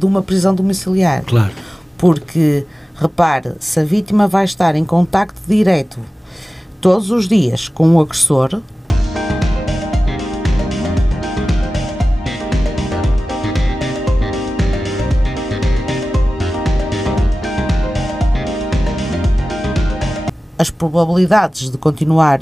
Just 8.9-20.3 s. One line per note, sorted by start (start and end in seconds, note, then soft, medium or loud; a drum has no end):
8.90 9.13 G#3 medium
8.90 9.13 A#3 medium
8.90 9.13 D#4 medium
8.90 8.94 F4 medium
8.90 13.00 F4 medium
8.90 9.13 A#4 medium
8.90 13.00 D#5 medium
8.90 13.00 G5 medium
8.90 20.29 A#5 medium
8.90 kick loud
8.90 closed hi-hat medium
8.90 crash medium
9.04 closed hi-hat soft
9.14 10.03 G#3 medium
9.14 10.04 A#3 medium
9.14 10.04 D#4 medium
9.14 9.20 F4 medium
9.14 10.04 G5 loud
9.14 open hi-hat loud
9.30 9.37 C2 medium
9.30 9.36 G#4 medium
9.30 closed hi-hat medium
9.42 9.58 D#2 medium
9.42 9.52 F4 medium
9.42 kick loud
9.42 snare loud
9.42 closed hi-hat medium
9.56 9.62 C5 medium
9.68 9.76 F1 medium
9.68 open hi-hat loud
9.68 cowbell medium
9.82 closed hi-hat medium
9.82 cowbell medium
9.93 9.97 F5 medium
9.93 muted slap bass stroke soft
9.93 kick loud
9.93 closed hi-hat medium
10.06 10.15 C3 loud
10.06 11.19 G#3 medium
10.06 11.20 A#3 medium
10.06 11.20 D#4 medium
10.06 11.20 G4 medium
10.19 10.23 C4 medium
10.19 open hi-hat loud
10.33 muted slap bass stroke soft
10.33 closed hi-hat medium
10.45 10.85 C2 medium
10.45 10.56 C4 medium
10.45 kick loud
10.45 snare loud
10.45 closed hi-hat medium
10.59 10.65 A#4 medium
10.59 closed hi-hat soft
10.59 cowbell medium
10.71 open hi-hat loud
10.85 10.96 F2 medium
10.85 10.94 F4 medium
10.85 closed hi-hat medium
10.85 cowbell medium
10.97 11.01 F4 medium
10.97 muted slap bass stroke soft
10.97 kick loud
10.97 closed hi-hat medium
11.11 11.18 F1 medium
11.11 closed hi-hat soft
11.22 12.36 G#3 medium
11.22 12.37 A#3 medium
11.22 12.37 D#4 medium
11.22 11.27 F4 medium
11.22 12.37 G5 medium
11.22 open hi-hat loud
11.37 11.44 C2 medium
11.37 11.43 G#4 medium
11.37 closed hi-hat soft
11.48 11.65 D#2 medium
11.48 11.59 F4 medium
11.48 kick loud
11.48 snare loud
11.48 closed hi-hat medium
11.62 11.68 C5 medium
11.62 closed hi-hat soft
11.74 11.83 F1 medium
11.74 open hi-hat loud
11.74 cowbell medium
11.89 closed hi-hat soft
11.89 cowbell medium
12.00 12.04 F5 medium
12.00 kick loud
12.00 closed hi-hat medium
12.26 12.35 A#2 loud
12.26 12.30 C4 medium
12.26 open hi-hat loud
12.40 12.88 G#3 medium
12.40 12.88 A#3 medium
12.40 12.89 D#4 medium
12.40 12.89 G4 medium
12.40 closed hi-hat soft
12.52 12.62 C4 medium
12.52 kick loud
12.52 snare loud
12.52 closed hi-hat medium
12.66 12.72 A#4 medium
12.66 closed hi-hat soft
12.66 cowbell medium
12.78 12.86 C2 medium
12.78 open hi-hat loud
12.91 12.99 F2 medium
12.91 13.13 A#3 medium
12.91 13.13 C4 medium
12.91 13.13 D#4 medium
12.91 13.01 F4 medium
12.91 13.14 G4 loud
12.91 closed hi-hat medium
12.91 cowbell medium
13.03 13.12 C2 loud
13.03 13.08 C4 medium
13.03 17.13 C4 medium
13.03 17.13 G4 medium
13.03 20.29 D#5 medium
13.03 kick loud
13.03 closed hi-hat medium
13.18 closed hi-hat soft
13.29 14.17 A#3 medium
13.29 14.18 C4 medium
13.29 13.34 C4 medium
13.29 14.18 D#4 medium
13.29 14.18 G4 loud
13.29 open hi-hat loud
13.43 13.51 G2 medium
13.43 13.49 D#4 medium
13.43 closed hi-hat soft
13.55 13.72 A#2 medium
13.55 13.66 C4 medium
13.55 kick loud
13.55 snare loud
13.55 closed hi-hat medium
13.69 13.75 G4 medium
13.81 13.90 C3 medium
13.81 open hi-hat loud
13.81 cowbell medium
13.96 closed hi-hat soft
13.96 cowbell medium
14.07 14.11 C5 medium
14.07 muted slap bass stroke soft
14.07 kick loud
14.07 closed hi-hat medium
14.20 14.28 G2 loud
14.20 15.33 A#3 medium
14.20 15.34 C4 medium
14.20 15.34 D#4 medium
14.20 15.34 G4 medium
14.33 14.37 G3 medium
14.33 open hi-hat loud
14.47 muted slap bass stroke soft
14.47 closed hi-hat soft
14.59 15.01 G2 medium
14.59 14.69 G3 medium
14.59 kick loud
14.59 snare loud
14.59 closed hi-hat medium
14.73 14.79 F4 medium
14.73 closed hi-hat soft
14.73 cowbell medium
14.85 open hi-hat loud
14.99 15.10 C2 medium
14.99 15.08 C4 medium
14.99 closed hi-hat medium
14.99 cowbell medium
15.11 15.15 C4 medium
15.11 kick loud
15.11 closed hi-hat medium
15.25 15.32 C3 medium
15.25 closed hi-hat soft
15.36 16.50 A#3 medium
15.36 16.51 C4 medium
15.36 15.41 C4 medium
15.36 16.51 D#4 medium
15.36 16.51 G4 medium
15.36 open hi-hat loud
15.51 15.58 G2 medium
15.51 15.57 D#4 medium
15.51 closed hi-hat soft
15.62 15.79 A#2 medium
15.62 15.73 C4 medium
15.62 kick loud
15.62 snare loud
15.62 closed hi-hat medium
15.76 15.83 G4 medium
15.76 closed hi-hat soft
15.88 15.97 C3 medium
15.88 open hi-hat loud
15.88 cowbell medium
16.02 closed hi-hat soft
16.02 cowbell medium
16.14 16.19 C5 medium
16.14 kick loud
16.14 closed hi-hat medium
16.40 16.49 F2 medium
16.40 16.47 F4 medium
16.40 open hi-hat loud
16.54 17.02 A#3 medium
16.54 17.02 C4 medium
16.54 17.03 D#4 medium
16.54 17.03 G4 medium
16.54 closed hi-hat soft
16.66 16.76 G4 medium
16.66 kick loud
16.66 snare loud
16.66 closed hi-hat medium
16.80 16.86 G4 medium
16.80 closed hi-hat soft
16.80 cowbell medium
16.92 17.00 G2 medium
16.92 open hi-hat loud
17.05 17.13 C2 medium
17.05 17.27 G#3 medium
17.05 17.27 A#3 medium
17.05 17.12 C4 medium
17.05 17.27 D#4 medium
17.05 17.27 G4 medium
17.05 closed hi-hat soft
17.05 cowbell medium
17.17 17.26 F2 medium
17.17 20.29 F4 medium
17.17 17.22 F4 medium
17.17 20.29 G5 medium
17.17 kick loud
17.17 closed hi-hat medium
17.32 closed hi-hat soft
17.43 18.31 G#3 medium
17.43 18.32 A#3 medium
17.43 18.32 D#4 medium
17.43 17.48 F4 medium
17.43 18.32 G5 loud
17.43 open hi-hat loud
17.57 17.65 C2 medium
17.57 17.63 G#4 medium
17.57 closed hi-hat soft
17.69 17.86 D#2 loud
17.69 17.80 F4 medium
17.69 kick loud
17.69 snare loud
17.69 closed hi-hat medium
17.83 17.89 C5 medium
17.95 18.04 F1 medium
17.95 open hi-hat loud
17.95 cowbell medium
18.09 closed hi-hat soft
18.09 cowbell medium
18.21 18.25 F5 medium
18.21 muted slap bass stroke soft
18.21 kick loud
18.21 closed hi-hat medium
18.34 18.42 C3 loud
18.34 19.47 G#3 medium
18.34 19.47 A#3 medium
18.34 19.48 D#4 medium
18.34 19.48 G4 medium
18.47 18.51 C4 medium
18.47 open hi-hat loud
18.61 muted slap bass stroke soft
18.61 closed hi-hat soft
18.72 19.13 C2 medium
18.72 18.83 C4 medium
18.72 kick loud
18.72 snare loud
18.72 closed hi-hat medium
18.86 18.93 A#4 medium
18.86 cross-stick medium
18.86 closed hi-hat soft
18.86 cowbell medium
18.98 open hi-hat loud
19.13 19.24 F2 medium
19.13 19.21 F4 medium
19.13 closed hi-hat soft
19.13 cowbell medium
19.24 19.29 F4 medium
19.24 muted slap bass stroke soft
19.24 kick loud
19.24 closed hi-hat medium
19.38 19.46 F1 medium
19.38 closed hi-hat soft
19.49 20.29 G#3 medium
19.49 20.29 A#3 medium
19.49 20.29 D#4 medium
19.49 19.55 F4 medium
19.49 20.29 G5 medium
19.49 open hi-hat loud
19.64 19.71 C2 medium
19.64 19.70 G#4 medium
19.64 closed hi-hat soft
19.76 19.93 D#2 loud
19.76 19.86 F4 medium
19.76 kick loud
19.76 snare loud
19.76 closed hi-hat medium
19.90 19.96 C5 medium
19.90 closed hi-hat soft
20.01 20.10 F1 medium
20.01 cross-stick medium
20.01 open hi-hat loud
20.01 cowbell medium
20.16 closed hi-hat soft
20.16 cowbell medium